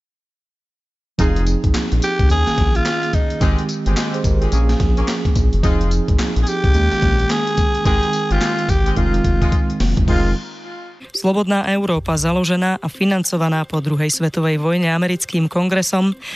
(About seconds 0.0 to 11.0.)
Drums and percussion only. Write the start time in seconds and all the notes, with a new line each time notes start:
1.19 kick, closed hi-hat, tambourine
1.36 closed hi-hat
1.47 closed hi-hat, tambourine
1.64 kick, closed hi-hat
1.74 snare, clap, closed hi-hat, tambourine
1.92 closed hi-hat
2.02 closed hi-hat, tambourine
2.19 kick, closed hi-hat
2.30 closed hi-hat, tambourine
2.47 snare, closed hi-hat
2.58 kick, snare, closed hi-hat
2.75 closed hi-hat
2.85 snare, clap, closed hi-hat, tambourine
3.03 closed hi-hat
3.13 kick, closed hi-hat, tambourine
3.30 closed hi-hat
3.41 kick, closed hi-hat, tambourine
3.58 closed hi-hat
3.69 closed hi-hat, tambourine
3.86 closed hi-hat
3.96 snare, clap, closed hi-hat, tambourine
4.14 closed hi-hat
4.24 kick, closed hi-hat, tambourine
4.42 closed hi-hat
4.52 closed hi-hat, tambourine
4.69 snare, closed hi-hat
4.80 kick, snare, closed hi-hat
4.97 closed hi-hat
5.08 snare, clap, closed hi-hat, tambourine
5.25 kick, closed hi-hat
5.36 kick, closed hi-hat, tambourine
5.53 closed hi-hat
5.63 kick, closed hi-hat, tambourine
5.81 closed hi-hat
5.91 closed hi-hat, tambourine
6.08 kick, closed hi-hat
6.19 snare, clap, closed hi-hat, tambourine
6.36 closed hi-hat
6.47 closed hi-hat, tambourine
6.64 kick, closed hi-hat
6.74 closed hi-hat, tambourine
6.91 snare, closed hi-hat
7.02 kick, snare, closed hi-hat
7.19 closed hi-hat
7.30 snare, clap, closed hi-hat, tambourine
7.47 closed hi-hat
7.57 kick, closed hi-hat, tambourine
7.75 closed hi-hat
7.85 kick, closed hi-hat, tambourine
8.03 closed hi-hat
8.13 closed hi-hat, tambourine
8.31 closed hi-hat
8.41 snare, clap, closed hi-hat, tambourine
8.59 closed hi-hat
8.69 kick, closed hi-hat, tambourine
8.86 closed hi-hat
8.96 kick, closed hi-hat
9.14 closed hi-hat
9.24 kick, closed hi-hat
9.42 kick, closed hi-hat
9.52 kick, closed hi-hat
9.70 closed hi-hat
9.80 snare, open hi-hat
9.97 kick, closed hi-hat
10.08 kick, crash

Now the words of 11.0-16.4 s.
Slobodná Európa, založená a financovaná po druhej svetovej vojne americkým kongresom,